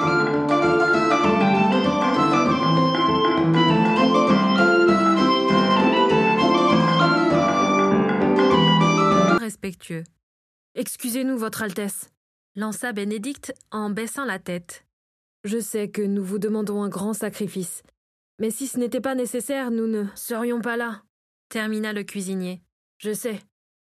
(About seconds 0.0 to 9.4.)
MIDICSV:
0, 0, Header, 1, 6, 480
1, 0, Start_track
1, 0, Tempo, 302877
1, 41, Time_signature, 4, 2, 24, 8
1, 14862, End_track
2, 0, Start_track
2, 0, Title_t, "Tin whistle"
2, 0, Program_c, 0, 75
2, 118, Note_on_c, 0, 89, 117
2, 352, Note_off_c, 0, 89, 0
2, 805, Note_on_c, 0, 86, 83
2, 972, Note_off_c, 0, 86, 0
2, 981, Note_on_c, 0, 89, 94
2, 1245, Note_off_c, 0, 89, 0
2, 1281, Note_on_c, 0, 89, 97
2, 1492, Note_on_c, 0, 88, 112
2, 1516, Note_off_c, 0, 89, 0
2, 1768, Note_on_c, 0, 86, 94
2, 1792, Note_off_c, 0, 88, 0
2, 1976, Note_on_c, 0, 81, 105
2, 2000, Note_off_c, 0, 86, 0
2, 2244, Note_on_c, 0, 79, 90
2, 2267, Note_off_c, 0, 81, 0
2, 2437, Note_on_c, 0, 81, 110
2, 2460, Note_off_c, 0, 79, 0
2, 2722, Note_on_c, 0, 84, 95
2, 2746, Note_off_c, 0, 81, 0
2, 2945, Note_on_c, 0, 86, 94
2, 2969, Note_off_c, 0, 84, 0
2, 3237, Note_on_c, 0, 84, 86
2, 3261, Note_off_c, 0, 86, 0
2, 3431, Note_off_c, 0, 84, 0
2, 3446, Note_on_c, 0, 88, 113
2, 3700, Note_on_c, 0, 86, 91
2, 3724, Note_off_c, 0, 88, 0
2, 3903, Note_off_c, 0, 86, 0
2, 3922, Note_on_c, 0, 86, 90
2, 3990, Note_on_c, 0, 84, 97
2, 4005, Note_off_c, 0, 86, 0
2, 5292, Note_off_c, 0, 84, 0
2, 5630, Note_on_c, 0, 83, 87
2, 5812, Note_off_c, 0, 83, 0
2, 5812, Note_on_c, 0, 83, 100
2, 5872, Note_on_c, 0, 81, 109
2, 5887, Note_off_c, 0, 83, 0
2, 6283, Note_on_c, 0, 84, 115
2, 6307, Note_off_c, 0, 81, 0
2, 6568, Note_on_c, 0, 86, 86
2, 6592, Note_off_c, 0, 84, 0
2, 6747, Note_off_c, 0, 86, 0
2, 6756, Note_on_c, 0, 86, 100
2, 6825, Note_on_c, 0, 84, 108
2, 6841, Note_off_c, 0, 86, 0
2, 7222, Note_on_c, 0, 89, 102
2, 7246, Note_off_c, 0, 84, 0
2, 7697, Note_off_c, 0, 89, 0
2, 7707, Note_on_c, 0, 88, 127
2, 8170, Note_off_c, 0, 88, 0
2, 8178, Note_on_c, 0, 84, 125
2, 8645, Note_off_c, 0, 84, 0
2, 8661, Note_on_c, 0, 84, 98
2, 9137, Note_on_c, 0, 81, 89
2, 9161, Note_off_c, 0, 84, 0
2, 9395, Note_on_c, 0, 83, 94
2, 9419, Note_off_c, 0, 81, 0
2, 9608, Note_off_c, 0, 83, 0
2, 9618, Note_on_c, 0, 83, 103
2, 9685, Note_on_c, 0, 81, 112
2, 9700, Note_off_c, 0, 83, 0
2, 10083, Note_off_c, 0, 81, 0
2, 10104, Note_on_c, 0, 84, 117
2, 10372, Note_on_c, 0, 86, 97
2, 10396, Note_off_c, 0, 84, 0
2, 10592, Note_on_c, 0, 84, 98
2, 10616, Note_off_c, 0, 86, 0
2, 11087, Note_on_c, 0, 89, 91
2, 11111, Note_off_c, 0, 84, 0
2, 11361, Note_on_c, 0, 88, 81
2, 11385, Note_off_c, 0, 89, 0
2, 11571, Note_off_c, 0, 88, 0
2, 11587, Note_on_c, 0, 88, 101
2, 11646, Note_on_c, 0, 86, 110
2, 11661, Note_off_c, 0, 88, 0
2, 12473, Note_off_c, 0, 86, 0
2, 13277, Note_on_c, 0, 84, 101
2, 13476, Note_on_c, 0, 86, 117
2, 13499, Note_off_c, 0, 84, 0
2, 13529, Note_on_c, 0, 83, 127
2, 13545, Note_off_c, 0, 86, 0
2, 13934, Note_off_c, 0, 83, 0
2, 13943, Note_on_c, 0, 86, 125
2, 14227, Note_on_c, 0, 88, 99
2, 14251, Note_off_c, 0, 86, 0
2, 14439, Note_on_c, 0, 86, 111
2, 14463, Note_off_c, 0, 88, 0
2, 14729, Note_on_c, 0, 89, 96
2, 14753, Note_off_c, 0, 86, 0
2, 14862, Note_off_c, 0, 89, 0
2, 14862, End_track
3, 0, Start_track
3, 0, Title_t, "Mandolin"
3, 0, Program_c, 1, 25
3, 12, Note_on_c, 1, 77, 74
3, 278, Note_off_c, 1, 77, 0
3, 770, Note_on_c, 1, 74, 91
3, 976, Note_off_c, 1, 74, 0
3, 983, Note_on_c, 1, 77, 83
3, 1246, Note_off_c, 1, 77, 0
3, 1266, Note_on_c, 1, 77, 83
3, 1466, Note_off_c, 1, 77, 0
3, 1478, Note_on_c, 1, 76, 86
3, 1735, Note_off_c, 1, 76, 0
3, 1749, Note_on_c, 1, 74, 80
3, 1950, Note_off_c, 1, 74, 0
3, 1957, Note_on_c, 1, 69, 77
3, 2215, Note_off_c, 1, 69, 0
3, 2224, Note_on_c, 1, 67, 74
3, 2427, Note_off_c, 1, 67, 0
3, 2453, Note_on_c, 1, 69, 83
3, 2705, Note_off_c, 1, 69, 0
3, 2733, Note_on_c, 1, 72, 81
3, 2910, Note_off_c, 1, 72, 0
3, 2917, Note_on_c, 1, 74, 77
3, 3178, Note_off_c, 1, 74, 0
3, 3189, Note_on_c, 1, 72, 80
3, 3392, Note_on_c, 1, 76, 76
3, 3413, Note_off_c, 1, 72, 0
3, 3656, Note_off_c, 1, 76, 0
3, 3662, Note_on_c, 1, 74, 68
3, 3869, Note_off_c, 1, 74, 0
3, 3895, Note_on_c, 1, 72, 64
3, 5278, Note_off_c, 1, 72, 0
3, 5604, Note_on_c, 1, 71, 65
3, 5825, Note_off_c, 1, 71, 0
3, 5837, Note_on_c, 1, 69, 70
3, 6084, Note_off_c, 1, 69, 0
3, 6108, Note_on_c, 1, 71, 78
3, 6270, Note_off_c, 1, 71, 0
3, 6277, Note_on_c, 1, 72, 87
3, 6543, Note_off_c, 1, 72, 0
3, 6579, Note_on_c, 1, 74, 86
3, 6760, Note_off_c, 1, 74, 0
3, 6767, Note_on_c, 1, 72, 85
3, 7257, Note_on_c, 1, 77, 96
3, 7271, Note_off_c, 1, 72, 0
3, 7707, Note_off_c, 1, 77, 0
3, 7740, Note_on_c, 1, 76, 86
3, 8188, Note_off_c, 1, 76, 0
3, 8210, Note_on_c, 1, 72, 84
3, 8673, Note_off_c, 1, 72, 0
3, 8692, Note_on_c, 1, 72, 83
3, 8827, Note_off_c, 1, 72, 0
3, 8846, Note_on_c, 1, 72, 75
3, 9014, Note_off_c, 1, 72, 0
3, 9046, Note_on_c, 1, 72, 79
3, 9182, Note_off_c, 1, 72, 0
3, 9188, Note_on_c, 1, 69, 69
3, 9447, Note_off_c, 1, 69, 0
3, 9453, Note_on_c, 1, 71, 71
3, 9652, Note_off_c, 1, 71, 0
3, 9658, Note_on_c, 1, 69, 89
3, 10104, Note_off_c, 1, 69, 0
3, 10147, Note_on_c, 1, 72, 70
3, 10395, Note_off_c, 1, 72, 0
3, 10420, Note_on_c, 1, 74, 89
3, 10611, Note_off_c, 1, 74, 0
3, 10617, Note_on_c, 1, 72, 79
3, 10757, Note_off_c, 1, 72, 0
3, 10776, Note_on_c, 1, 72, 79
3, 10899, Note_off_c, 1, 72, 0
3, 10918, Note_on_c, 1, 72, 78
3, 11075, Note_off_c, 1, 72, 0
3, 11106, Note_on_c, 1, 77, 75
3, 11356, Note_off_c, 1, 77, 0
3, 11362, Note_on_c, 1, 76, 67
3, 11557, Note_off_c, 1, 76, 0
3, 11572, Note_on_c, 1, 74, 80
3, 12466, Note_off_c, 1, 74, 0
3, 13251, Note_on_c, 1, 72, 71
3, 13457, Note_off_c, 1, 72, 0
3, 13487, Note_on_c, 1, 71, 78
3, 13932, Note_off_c, 1, 71, 0
3, 13958, Note_on_c, 1, 74, 80
3, 14213, Note_off_c, 1, 74, 0
3, 14264, Note_on_c, 1, 76, 92
3, 14445, Note_off_c, 1, 76, 0
3, 14451, Note_on_c, 1, 74, 87
3, 14699, Note_off_c, 1, 74, 0
3, 14716, Note_on_c, 1, 77, 88
3, 14862, Note_off_c, 1, 77, 0
3, 14862, End_track
4, 0, Start_track
4, 0, Title_t, "Alto saxophone"
4, 0, Program_c, 2, 65
4, 42, Note_on_c, 2, 65, 82
4, 314, Note_off_c, 2, 65, 0
4, 783, Note_on_c, 2, 62, 81
4, 995, Note_on_c, 2, 65, 89
4, 1019, Note_off_c, 2, 62, 0
4, 1246, Note_off_c, 2, 65, 0
4, 1256, Note_on_c, 2, 65, 73
4, 1465, Note_on_c, 2, 64, 74
4, 1489, Note_off_c, 2, 65, 0
4, 1758, Note_on_c, 2, 62, 87
4, 1782, Note_off_c, 2, 64, 0
4, 1951, Note_on_c, 2, 57, 77
4, 1974, Note_off_c, 2, 62, 0
4, 2230, Note_on_c, 2, 55, 73
4, 2254, Note_off_c, 2, 57, 0
4, 2427, Note_on_c, 2, 57, 84
4, 2451, Note_off_c, 2, 55, 0
4, 2703, Note_on_c, 2, 60, 77
4, 2727, Note_off_c, 2, 57, 0
4, 2917, Note_off_c, 2, 60, 0
4, 2926, Note_on_c, 2, 62, 64
4, 3178, Note_on_c, 2, 60, 72
4, 3201, Note_off_c, 2, 62, 0
4, 3404, Note_on_c, 2, 64, 70
4, 3428, Note_off_c, 2, 60, 0
4, 3882, Note_on_c, 2, 60, 70
4, 3905, Note_off_c, 2, 64, 0
4, 5335, Note_off_c, 2, 60, 0
4, 5604, Note_on_c, 2, 59, 81
4, 5804, Note_off_c, 2, 59, 0
4, 5820, Note_on_c, 2, 57, 84
4, 6311, Note_on_c, 2, 60, 88
4, 6335, Note_off_c, 2, 57, 0
4, 6561, Note_on_c, 2, 62, 89
4, 6585, Note_off_c, 2, 60, 0
4, 6778, Note_on_c, 2, 60, 82
4, 6802, Note_off_c, 2, 62, 0
4, 7259, Note_on_c, 2, 65, 93
4, 7282, Note_off_c, 2, 60, 0
4, 7533, Note_off_c, 2, 65, 0
4, 7561, Note_on_c, 2, 65, 95
4, 7777, Note_on_c, 2, 64, 88
4, 7801, Note_off_c, 2, 65, 0
4, 8224, Note_on_c, 2, 60, 87
4, 8248, Note_off_c, 2, 64, 0
4, 8695, Note_off_c, 2, 60, 0
4, 8705, Note_on_c, 2, 60, 81
4, 9171, Note_on_c, 2, 57, 69
4, 9195, Note_off_c, 2, 60, 0
4, 9467, Note_on_c, 2, 59, 78
4, 9490, Note_off_c, 2, 57, 0
4, 9668, Note_off_c, 2, 59, 0
4, 9681, Note_on_c, 2, 57, 72
4, 10168, Note_on_c, 2, 60, 81
4, 10191, Note_off_c, 2, 57, 0
4, 10429, Note_on_c, 2, 62, 75
4, 10453, Note_off_c, 2, 60, 0
4, 10634, Note_on_c, 2, 60, 79
4, 10658, Note_off_c, 2, 62, 0
4, 11101, Note_on_c, 2, 65, 90
4, 11125, Note_off_c, 2, 60, 0
4, 11386, Note_on_c, 2, 64, 92
4, 11410, Note_off_c, 2, 65, 0
4, 11574, Note_off_c, 2, 64, 0
4, 11584, Note_on_c, 2, 62, 83
4, 12472, Note_off_c, 2, 62, 0
4, 13299, Note_on_c, 2, 60, 79
4, 13490, Note_on_c, 2, 59, 89
4, 13513, Note_off_c, 2, 60, 0
4, 13972, Note_on_c, 2, 62, 101
4, 13996, Note_off_c, 2, 59, 0
4, 14448, Note_off_c, 2, 62, 0
4, 14457, Note_on_c, 2, 62, 84
4, 14718, Note_on_c, 2, 65, 96
4, 14742, Note_off_c, 2, 62, 0
4, 14862, Note_off_c, 2, 65, 0
4, 14862, End_track
5, 0, Start_track
5, 0, Title_t, "Grand piano"
5, 0, Program_c, 3, 0
5, 19, Note_on_c, 3, 50, 63
5, 302, Note_on_c, 3, 57, 52
5, 510, Note_off_c, 3, 57, 0
5, 514, Note_on_c, 3, 62, 53
5, 782, Note_off_c, 3, 62, 0
5, 795, Note_on_c, 3, 65, 45
5, 995, Note_on_c, 3, 69, 69
5, 998, Note_off_c, 3, 65, 0
5, 1263, Note_off_c, 3, 69, 0
5, 1269, Note_on_c, 3, 65, 60
5, 1476, Note_off_c, 3, 65, 0
5, 1481, Note_on_c, 3, 57, 65
5, 1745, Note_on_c, 3, 65, 50
5, 1747, Note_off_c, 3, 57, 0
5, 1899, Note_off_c, 3, 50, 0
5, 1954, Note_on_c, 3, 43, 57
5, 1955, Note_off_c, 3, 65, 0
5, 2219, Note_on_c, 3, 50, 55
5, 2433, Note_off_c, 3, 50, 0
5, 2437, Note_on_c, 3, 55, 49
5, 2708, Note_off_c, 3, 55, 0
5, 2708, Note_on_c, 3, 59, 54
5, 2918, Note_on_c, 3, 62, 66
5, 2919, Note_off_c, 3, 59, 0
5, 3184, Note_on_c, 3, 59, 58
5, 3190, Note_off_c, 3, 62, 0
5, 3398, Note_off_c, 3, 59, 0
5, 3408, Note_on_c, 3, 50, 65
5, 3669, Note_on_c, 3, 59, 55
5, 3676, Note_off_c, 3, 50, 0
5, 3832, Note_off_c, 3, 43, 0
5, 3881, Note_off_c, 3, 59, 0
5, 3890, Note_on_c, 3, 45, 49
5, 4144, Note_on_c, 3, 52, 52
5, 4360, Note_off_c, 3, 52, 0
5, 4368, Note_on_c, 3, 60, 55
5, 4638, Note_off_c, 3, 60, 0
5, 4663, Note_on_c, 3, 64, 52
5, 4861, Note_off_c, 3, 64, 0
5, 4877, Note_on_c, 3, 69, 66
5, 5134, Note_off_c, 3, 69, 0
5, 5143, Note_on_c, 3, 64, 58
5, 5341, Note_off_c, 3, 64, 0
5, 5379, Note_on_c, 3, 52, 54
5, 5625, Note_off_c, 3, 52, 0
5, 5640, Note_on_c, 3, 64, 50
5, 5762, Note_off_c, 3, 45, 0
5, 5831, Note_off_c, 3, 64, 0
5, 5853, Note_on_c, 3, 41, 62
5, 5856, Note_on_c, 3, 29, 48
5, 6306, Note_off_c, 3, 41, 0
5, 6333, Note_on_c, 3, 60, 48
5, 6349, Note_on_c, 3, 69, 51
5, 6351, Note_on_c, 3, 65, 41
5, 6706, Note_off_c, 3, 60, 0
5, 6716, Note_off_c, 3, 69, 0
5, 6717, Note_off_c, 3, 65, 0
5, 6811, Note_on_c, 3, 36, 82
5, 7264, Note_off_c, 3, 36, 0
5, 7267, Note_on_c, 3, 65, 53
5, 7270, Note_on_c, 3, 60, 56
5, 7283, Note_on_c, 3, 69, 62
5, 7650, Note_off_c, 3, 65, 0
5, 7652, Note_off_c, 3, 60, 0
5, 7660, Note_off_c, 3, 69, 0
5, 7698, Note_off_c, 3, 29, 0
5, 7745, Note_on_c, 3, 36, 69
5, 8210, Note_off_c, 3, 36, 0
5, 8213, Note_on_c, 3, 60, 45
5, 8219, Note_on_c, 3, 64, 41
5, 8224, Note_on_c, 3, 67, 51
5, 8601, Note_off_c, 3, 60, 0
5, 8605, Note_off_c, 3, 64, 0
5, 8607, Note_off_c, 3, 67, 0
5, 8709, Note_on_c, 3, 31, 79
5, 9171, Note_off_c, 3, 31, 0
5, 9206, Note_on_c, 3, 60, 63
5, 9215, Note_on_c, 3, 67, 62
5, 9216, Note_on_c, 3, 64, 51
5, 9579, Note_off_c, 3, 60, 0
5, 9585, Note_off_c, 3, 64, 0
5, 9585, Note_off_c, 3, 67, 0
5, 9689, Note_on_c, 3, 38, 64
5, 9690, Note_on_c, 3, 26, 57
5, 10140, Note_off_c, 3, 38, 0
5, 10147, Note_on_c, 3, 62, 49
5, 10160, Note_on_c, 3, 64, 43
5, 10171, Note_on_c, 3, 65, 52
5, 10527, Note_off_c, 3, 62, 0
5, 10534, Note_off_c, 3, 64, 0
5, 10541, Note_off_c, 3, 65, 0
5, 10645, Note_on_c, 3, 33, 89
5, 11095, Note_off_c, 3, 33, 0
5, 11099, Note_on_c, 3, 62, 60
5, 11100, Note_on_c, 3, 64, 55
5, 11102, Note_on_c, 3, 65, 67
5, 11480, Note_off_c, 3, 62, 0
5, 11481, Note_off_c, 3, 64, 0
5, 11482, Note_off_c, 3, 65, 0
5, 11525, Note_off_c, 3, 26, 0
5, 11565, Note_on_c, 3, 31, 62
5, 11568, Note_on_c, 3, 43, 66
5, 12035, Note_off_c, 3, 43, 0
5, 12043, Note_on_c, 3, 59, 47
5, 12047, Note_on_c, 3, 62, 43
5, 12055, Note_on_c, 3, 67, 53
5, 12429, Note_off_c, 3, 59, 0
5, 12432, Note_off_c, 3, 62, 0
5, 12436, Note_off_c, 3, 67, 0
5, 12532, Note_on_c, 3, 38, 73
5, 12990, Note_on_c, 3, 59, 56
5, 12995, Note_off_c, 3, 38, 0
5, 12997, Note_on_c, 3, 62, 52
5, 13001, Note_on_c, 3, 67, 66
5, 13380, Note_off_c, 3, 59, 0
5, 13384, Note_off_c, 3, 62, 0
5, 13387, Note_off_c, 3, 67, 0
5, 13419, Note_off_c, 3, 31, 0
5, 13502, Note_on_c, 3, 28, 63
5, 13502, Note_on_c, 3, 40, 56
5, 13947, Note_on_c, 3, 62, 46
5, 13950, Note_on_c, 3, 64, 40
5, 13959, Note_off_c, 3, 40, 0
5, 13960, Note_on_c, 3, 67, 53
5, 14337, Note_off_c, 3, 62, 0
5, 14339, Note_off_c, 3, 64, 0
5, 14345, Note_off_c, 3, 67, 0
5, 14443, Note_on_c, 3, 35, 76
5, 14862, Note_off_c, 3, 28, 0
5, 14862, Note_off_c, 3, 35, 0
5, 14862, End_track
6, 0, Start_track
6, 0, Title_t, "Bodhran"
6, 57, Note_on_c, 9, 64, 77
6, 216, Note_off_c, 9, 64, 0
6, 318, Note_on_c, 9, 64, 56
6, 426, Note_off_c, 9, 64, 0
6, 426, Note_on_c, 9, 64, 62
6, 535, Note_off_c, 9, 64, 0
6, 535, Note_on_c, 9, 64, 77
6, 694, Note_off_c, 9, 64, 0
6, 806, Note_on_c, 9, 64, 54
6, 964, Note_off_c, 9, 64, 0
6, 1014, Note_on_c, 9, 64, 77
6, 1173, Note_off_c, 9, 64, 0
6, 1393, Note_on_c, 9, 64, 47
6, 1499, Note_off_c, 9, 64, 0
6, 1499, Note_on_c, 9, 64, 72
6, 1658, Note_off_c, 9, 64, 0
6, 1766, Note_on_c, 9, 64, 65
6, 1925, Note_off_c, 9, 64, 0
6, 1965, Note_on_c, 9, 64, 77
6, 2123, Note_off_c, 9, 64, 0
6, 2232, Note_on_c, 9, 64, 53
6, 2342, Note_off_c, 9, 64, 0
6, 2342, Note_on_c, 9, 64, 51
6, 2454, Note_off_c, 9, 64, 0
6, 2454, Note_on_c, 9, 64, 65
6, 2612, Note_off_c, 9, 64, 0
6, 2726, Note_on_c, 9, 64, 56
6, 2885, Note_off_c, 9, 64, 0
6, 2927, Note_on_c, 9, 64, 80
6, 3086, Note_off_c, 9, 64, 0
6, 3202, Note_on_c, 9, 64, 65
6, 3306, Note_off_c, 9, 64, 0
6, 3306, Note_on_c, 9, 64, 46
6, 3427, Note_off_c, 9, 64, 0
6, 3427, Note_on_c, 9, 64, 81
6, 3586, Note_off_c, 9, 64, 0
6, 3700, Note_on_c, 9, 64, 60
6, 3859, Note_off_c, 9, 64, 0
6, 3911, Note_on_c, 9, 64, 87
6, 4069, Note_off_c, 9, 64, 0
6, 4167, Note_on_c, 9, 64, 52
6, 4326, Note_off_c, 9, 64, 0
6, 4389, Note_on_c, 9, 64, 89
6, 4547, Note_off_c, 9, 64, 0
6, 4669, Note_on_c, 9, 64, 67
6, 4828, Note_off_c, 9, 64, 0
6, 4880, Note_on_c, 9, 64, 81
6, 5038, Note_off_c, 9, 64, 0
6, 5146, Note_on_c, 9, 64, 67
6, 5249, Note_off_c, 9, 64, 0
6, 5249, Note_on_c, 9, 64, 55
6, 5347, Note_off_c, 9, 64, 0
6, 5347, Note_on_c, 9, 64, 86
6, 5506, Note_off_c, 9, 64, 0
6, 5617, Note_on_c, 9, 64, 62
6, 5776, Note_off_c, 9, 64, 0
6, 5823, Note_on_c, 9, 64, 76
6, 5982, Note_off_c, 9, 64, 0
6, 6104, Note_on_c, 9, 64, 57
6, 6217, Note_off_c, 9, 64, 0
6, 6217, Note_on_c, 9, 64, 25
6, 6305, Note_off_c, 9, 64, 0
6, 6305, Note_on_c, 9, 64, 68
6, 6463, Note_off_c, 9, 64, 0
6, 6783, Note_on_c, 9, 64, 81
6, 6941, Note_off_c, 9, 64, 0
6, 7264, Note_on_c, 9, 64, 83
6, 7423, Note_off_c, 9, 64, 0
6, 7742, Note_on_c, 9, 64, 85
6, 7900, Note_off_c, 9, 64, 0
6, 8025, Note_on_c, 9, 64, 60
6, 8139, Note_off_c, 9, 64, 0
6, 8139, Note_on_c, 9, 64, 28
6, 8236, Note_off_c, 9, 64, 0
6, 8236, Note_on_c, 9, 64, 86
6, 8395, Note_off_c, 9, 64, 0
6, 8717, Note_on_c, 9, 64, 72
6, 8876, Note_off_c, 9, 64, 0
6, 9189, Note_on_c, 9, 64, 73
6, 9347, Note_off_c, 9, 64, 0
6, 9669, Note_on_c, 9, 64, 67
6, 9828, Note_off_c, 9, 64, 0
6, 9939, Note_on_c, 9, 64, 51
6, 10055, Note_off_c, 9, 64, 0
6, 10055, Note_on_c, 9, 64, 22
6, 10154, Note_off_c, 9, 64, 0
6, 10154, Note_on_c, 9, 64, 76
6, 10313, Note_off_c, 9, 64, 0
6, 10629, Note_on_c, 9, 64, 75
6, 10787, Note_off_c, 9, 64, 0
6, 10902, Note_on_c, 9, 64, 69
6, 11060, Note_off_c, 9, 64, 0
6, 11111, Note_on_c, 9, 64, 70
6, 11269, Note_off_c, 9, 64, 0
6, 11580, Note_on_c, 9, 64, 85
6, 11738, Note_off_c, 9, 64, 0
6, 11860, Note_on_c, 9, 64, 64
6, 11966, Note_off_c, 9, 64, 0
6, 11966, Note_on_c, 9, 64, 26
6, 12078, Note_off_c, 9, 64, 0
6, 12078, Note_on_c, 9, 64, 79
6, 12236, Note_off_c, 9, 64, 0
6, 12345, Note_on_c, 9, 64, 58
6, 12503, Note_off_c, 9, 64, 0
6, 12551, Note_on_c, 9, 64, 69
6, 12709, Note_off_c, 9, 64, 0
6, 12824, Note_on_c, 9, 64, 68
6, 12982, Note_off_c, 9, 64, 0
6, 13020, Note_on_c, 9, 64, 83
6, 13178, Note_off_c, 9, 64, 0
6, 13295, Note_on_c, 9, 64, 71
6, 13453, Note_off_c, 9, 64, 0
6, 13495, Note_on_c, 9, 64, 91
6, 13653, Note_off_c, 9, 64, 0
6, 13752, Note_on_c, 9, 64, 57
6, 13858, Note_off_c, 9, 64, 0
6, 13858, Note_on_c, 9, 64, 26
6, 13959, Note_off_c, 9, 64, 0
6, 13959, Note_on_c, 9, 64, 79
6, 14118, Note_off_c, 9, 64, 0
6, 14435, Note_on_c, 9, 64, 87
6, 14593, Note_off_c, 9, 64, 0
6, 14707, Note_on_c, 9, 64, 69
6, 14862, Note_off_c, 9, 64, 0
6, 14862, End_track
0, 0, End_of_file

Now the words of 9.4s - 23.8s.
respectueux. Excusez-nous, Votre Altesse, lança Bénédicte en baissant la tête. Je sais que nous vous demandons un grand sacrifice, mais si ce n'était pas nécessaire, nous ne serions pas là, termina le cuisinier. Je sais.